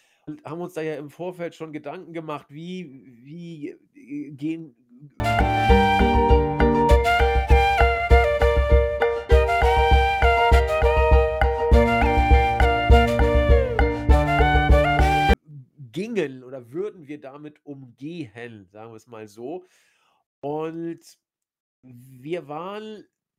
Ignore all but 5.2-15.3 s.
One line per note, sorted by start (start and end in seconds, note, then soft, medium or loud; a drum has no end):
5.20 5.68 A2 medium
5.20 5.38 A4 medium
5.20 5.39 D5 medium
5.20 5.39 F#5 medium
5.24 5.42 F5 medium
5.39 5.64 A3 soft
5.39 5.64 D4 soft
5.39 5.64 F#4 medium
5.39 5.54 A4 medium
5.39 5.55 D5 medium
5.39 5.53 F#5 medium
5.39 6.61 G5 loud
5.39 bombo rim medium
5.39 bombo low soft
5.54 5.68 D5 soft
5.54 5.69 F#5 soft
5.69 6.28 G2 medium
5.69 5.99 G4 medium
5.69 5.98 A#4 medium
5.69 5.99 D5 medium
5.69 5.98 G5 medium
5.69 5.99 A#5 medium
5.69 bombo low medium
5.99 6.48 A#3 soft
5.99 6.48 D4 soft
5.99 6.48 G4 medium
5.99 6.14 A#4 medium
5.99 6.13 D5 medium
5.99 6.15 G5 medium
5.99 6.13 A#5 medium
5.99 bombo rim soft
5.99 bombo low soft
6.14 6.28 A#4 soft
6.14 6.28 D5 medium
6.14 6.29 A#5 medium
6.14 bombo low soft
6.28 6.89 D3 medium
6.28 6.58 A#4 medium
6.28 6.59 D5 medium
6.28 6.58 G5 medium
6.28 6.59 A#5 medium
6.28 bombo low medium
6.59 6.84 A#3 soft
6.59 6.84 D4 soft
6.59 6.84 G4 medium
6.59 6.74 A#4 medium
6.59 6.74 D5 medium
6.59 6.75 G5 medium
6.59 6.73 A#5 medium
6.59 bombo rim medium
6.59 bombo low medium
6.75 6.88 A#4 soft
6.75 6.89 D5 soft
6.75 6.90 A#5 medium
6.89 7.18 A#4 medium
6.89 6.95 D5 medium
6.89 7.19 D5 medium
6.89 7.20 F5 medium
6.89 bombo low medium
7.04 7.21 F5 loud
7.19 7.35 A#4 medium
7.19 7.35 D5 medium
7.19 7.34 F5 medium
7.19 7.47 G5 medium
7.19 bombo rim medium
7.19 bombo low medium
7.35 7.49 D5 soft
7.35 7.50 F5 medium
7.35 bombo low medium
7.48 7.77 A#4 medium
7.48 7.78 D5 medium
7.48 7.79 F5 medium
7.48 7.80 G5 loud
7.48 7.53 A5 loud
7.48 bombo low medium
7.78 7.95 A#4 medium
7.78 7.95 D5 medium
7.78 8.09 F5 medium
7.78 7.94 F5 medium
7.78 bombo rim medium
7.78 bombo low medium
7.95 8.09 D5 soft
7.95 8.10 F5 soft
8.10 8.39 A#4 medium
8.10 8.40 D5 medium
8.10 8.26 F5 medium
8.10 8.40 F5 medium
8.10 bombo low medium
8.24 8.40 D5 medium
8.40 8.55 A#4 medium
8.40 8.97 D5 medium
8.40 8.56 D5 medium
8.40 8.54 F5 medium
8.40 bombo rim soft
8.40 bombo low medium
8.55 8.69 D5 soft
8.55 8.69 F5 medium
8.55 bombo low medium
8.69 8.99 A#4 medium
8.69 8.99 D5 medium
8.69 9.00 F5 medium
8.69 bombo low medium
9.00 9.15 A#4 medium
9.00 9.16 D5 medium
9.00 9.15 F5 medium
9.00 bombo rim medium
9.16 9.29 D5 soft
9.16 9.30 F5 soft
9.29 9.60 G4 medium
9.29 9.61 A#4 medium
9.29 9.61 D#5 medium
9.29 9.46 D#5 medium
9.29 9.60 G5 medium
9.29 9.61 A#5 medium
9.29 bombo low medium
9.47 9.61 F5 loud
9.61 9.76 A#4 medium
9.61 9.76 D#5 medium
9.61 9.76 G5 medium
9.61 10.26 G5 loud
9.61 9.76 A#5 medium
9.61 bombo rim soft
9.61 bombo low medium
9.76 9.91 A#4 soft
9.76 9.92 D#5 soft
9.76 9.91 A#5 medium
9.76 bombo low soft
9.91 10.20 A#4 medium
9.91 10.21 D#5 medium
9.91 10.20 G5 medium
9.91 10.21 A#5 medium
9.91 bombo low medium
10.21 10.36 A#4 medium
10.21 10.37 D#5 medium
10.21 10.52 F5 loud
10.21 10.36 G5 medium
10.21 10.36 A#5 medium
10.21 bombo rim medium
10.21 bombo low medium
10.37 10.51 A#4 soft
10.37 10.51 D#5 soft
10.37 10.51 A#5 medium
10.51 10.81 G4 medium
10.51 10.81 A#4 medium
10.51 10.82 D#5 medium
10.51 10.59 F5 medium
10.51 10.81 G5 medium
10.51 10.82 A#5 medium
10.51 bombo low medium
10.68 10.81 D#5 medium
10.82 10.97 A#4 medium
10.82 10.96 D#5 medium
10.82 11.38 D#5 medium
10.82 10.96 G5 medium
10.82 10.96 A#5 medium
10.82 bombo rim soft
10.82 bombo low soft
10.96 11.11 A#4 soft
10.96 11.11 D#5 soft
10.96 11.11 A#5 medium
10.96 bombo low medium
11.11 11.41 A#4 medium
11.11 11.42 D#5 medium
11.11 11.41 G5 medium
11.11 11.42 A#5 medium
11.11 bombo low medium
11.41 11.57 A#4 medium
11.41 11.57 D#5 medium
11.41 11.57 G5 medium
11.41 11.57 A#5 medium
11.41 bombo rim medium
11.41 bombo low medium
11.58 11.72 A#4 soft
11.58 11.73 D#5 soft
11.58 11.72 A#5 soft
11.71 12.87 A#2 medium
11.71 12.01 A#4 medium
11.71 11.86 D5 medium
11.71 12.02 D5 medium
11.71 12.02 F5 medium
11.71 bombo low medium
11.86 12.04 F5 medium
12.01 12.30 D4 medium
12.01 12.17 A#4 medium
12.01 12.17 D5 medium
12.01 12.17 F5 medium
12.01 12.07 A5 loud
12.01 bombo rim soft
12.01 bombo low soft
12.06 12.60 G5 loud
12.17 12.32 D5 soft
12.17 12.32 F5 medium
12.17 bombo low medium
12.31 12.60 A#4 medium
12.31 12.61 D5 medium
12.31 12.61 F5 medium
12.31 bombo low medium
12.60 12.90 D4 soft
12.60 12.76 A#4 medium
12.60 12.76 D5 medium
12.60 12.75 F5 medium
12.60 12.66 F#5 medium
12.60 bombo rim medium
12.60 bombo low medium
12.65 12.89 F5 medium
12.76 12.90 D5 soft
12.76 12.90 F5 medium
12.90 14.06 A#2 medium
12.90 13.18 A#4 medium
12.90 13.19 D5 medium
12.90 13.20 F5 medium
12.90 13.05 F5 medium
12.90 bombo low medium
13.07 13.20 D5 medium
13.19 13.49 D4 medium
13.19 13.35 A#4 medium
13.19 13.35 D5 medium
13.19 13.77 D5 medium
13.19 13.33 F5 medium
13.19 bombo rim medium
13.19 bombo low medium
13.34 13.49 D5 soft
13.34 13.49 F5 medium
13.34 bombo low medium
13.49 13.78 A#4 medium
13.49 13.79 A#4 medium
13.49 13.79 D5 medium
13.49 13.80 F5 medium
13.49 bombo low medium
13.79 14.09 D4 medium
13.79 13.95 A#4 medium
13.79 13.95 D5 medium
13.79 13.93 F5 medium
13.79 bombo rim medium
13.79 bombo low medium
13.94 14.09 D5 soft
13.94 14.09 F5 soft
14.09 15.25 D3 medium
14.09 14.39 A4 medium
14.09 14.39 D5 medium
14.09 14.25 D5 medium
14.09 14.40 F#5 medium
14.09 bombo low medium
14.26 14.43 F5 medium
14.39 14.68 F#4 medium
14.39 14.55 A4 medium
14.39 14.55 D5 medium
14.39 14.54 F#5 medium
14.39 14.70 F#5 medium
14.39 bombo rim soft
14.39 bombo low medium
14.54 14.70 D5 soft
14.54 14.70 F#5 soft
14.54 bombo low medium
14.69 14.98 A4 medium
14.69 14.86 D5 medium
14.69 14.99 D5 medium
14.69 15.00 F#5 medium
14.69 bombo low medium
14.85 14.99 F5 medium
14.99 15.28 F#4 medium
14.99 15.14 A4 medium
14.99 15.13 D5 medium
14.99 15.12 F#5 medium
14.99 15.33 G5 loud
14.99 bombo rim medium
14.99 bombo low medium
15.14 15.28 D5 soft
15.14 15.29 F#5 soft
15.28 15.33 G2 medium
15.28 15.33 G4 medium
15.28 15.33 A#4 medium
15.28 15.33 D5 medium
15.28 15.33 G5 medium
15.28 15.33 A#5 medium
15.28 bombo low medium